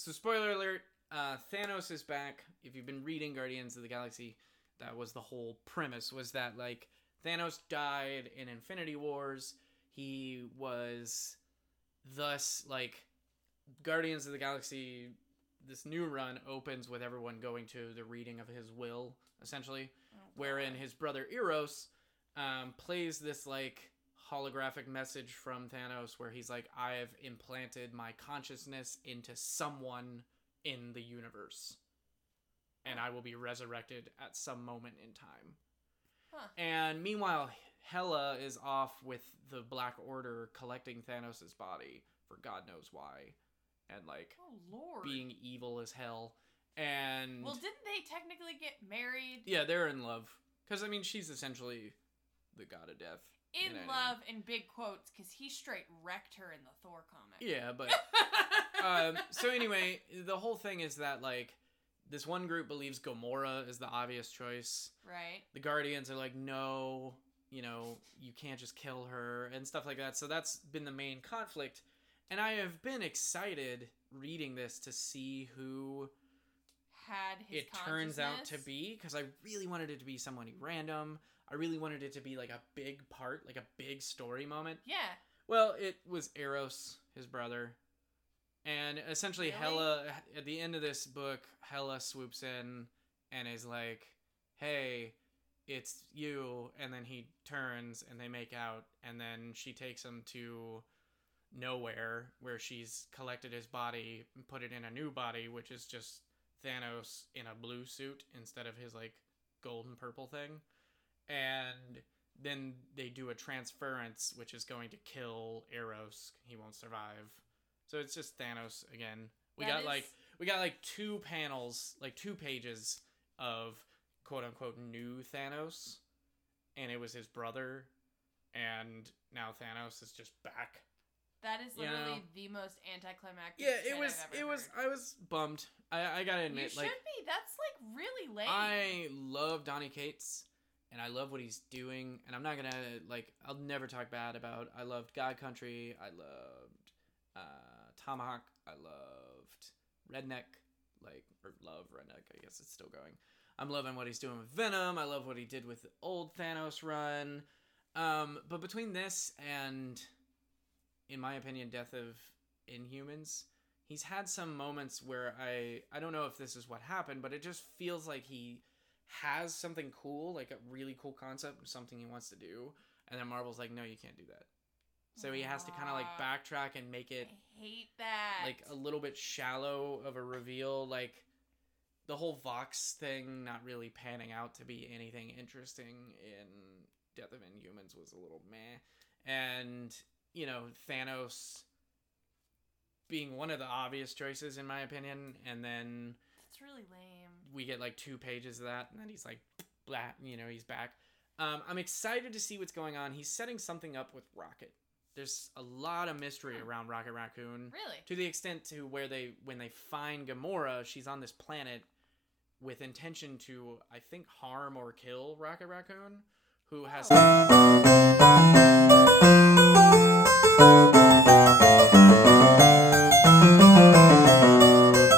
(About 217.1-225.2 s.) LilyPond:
<<
  \new Staff \with { instrumentName = "Harpsichord" } { \time 3/4 \key c \major \tempo 4 = 89 e''8 d''8 c''8 b'8 c''8 d''16 b'16 | c''8 b'16 g'16 a'8 c''16 a'16 b'8 a'16 a''16 | g''16 e''16 f''16 d''16 e''8 d''8 f''8 g''16 f''16 | e''8 d''8 c''8 e''8 d''8 c''16 e''16 | }
  \new Staff \with { instrumentName = "Harpsichord" } { \clef bass \time 3/4 \key c \major e8 b,8 c8 d16 e16 c4 | f2 d8 c8 | b,8 a,8 g,16 a,16 b,16 c16 d4 | e16 f16 g16 f16 e16 d16 c16 b,4~ b,16 | }
>>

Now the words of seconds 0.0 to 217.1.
so spoiler alert, uh, Thanos is back. If you've been reading Guardians of the Galaxy, that was the whole premise was that like Thanos died in Infinity Wars. He was thus like Guardians of the Galaxy this new run opens with everyone going to the reading of his will essentially Oh, wherein his brother Eros um, plays this like holographic message from Thanos where he's like, I have implanted my consciousness into someone in the universe. And I will be resurrected at some moment in time. Huh. And meanwhile, Hela is off with the Black Order collecting Thanos' body for God knows why. And like Oh lord. being evil as hell. And well, didn't they technically get married? yeah, they're in love. Because, I mean, she's essentially the god of death. In love, in big quotes, because he straight wrecked her in the Thor comic. Yeah, but um, so anyway, the whole thing is that like this one group believes Gamora is the obvious choice. right. The Guardians are like, no, you know, you can't just kill her and stuff like that. So that's been the main conflict, and I have been excited reading this to see who Had his it turns out to be because I really wanted it to be someone random. I really wanted it to be like a big part, like a big story moment. Yeah. Well, it was Eros, his brother. And essentially, Really? Hela, at the end of this book, Hela swoops in and is like, hey, it's you. And then he turns and they make out. And then she takes him to nowhere where she's collected his body and put it in a new body, which is just Thanos in a blue suit instead of his like golden purple thing. And then they do a transference, which is going to kill Eros. He won't survive. So it's just Thanos again. We That got is- like we got like two panels, like two pages of quote unquote new Thanos, and it was his brother, and now Thanos is just back. That is You literally know. the most anticlimactic. Yeah, it was. It was. heard. I was bummed. I I gotta admit, You should like be. That's like really lame. I love Donny Cates and I love what he's doing and I'm not gonna like I'll never talk bad about I loved God Country, I loved uh Tomahawk, I loved Redneck, like or love Redneck, I guess it's still going. I'm loving what he's doing with Venom, I love what he did with the old Thanos run. Um but between this and in my opinion, Death of Inhumans, he's had some moments where I I don't know if this is what happened, but it just feels like he has something cool, like a really cool concept, something he wants to do, and then Marvel's like, no, you can't do that. So he has to kind of like backtrack and make it I hate that. like a little bit shallow of a reveal, like the whole Vox thing not really panning out to be anything interesting in Death of Inhumans was a little meh. And, you know, Thanos being one of the obvious choices in my opinion, and then That's really lame. we get like two pages of that, and then he's like, blah, you know, he's back. Um, I'm excited to see what's going on. He's setting something up with Rocket. There's a lot of mystery Hmm. around Rocket Raccoon Really? to the extent to where they when they find Gamora, she's on this planet with intention to I think harm or kill Rocket Raccoon, who has Oh.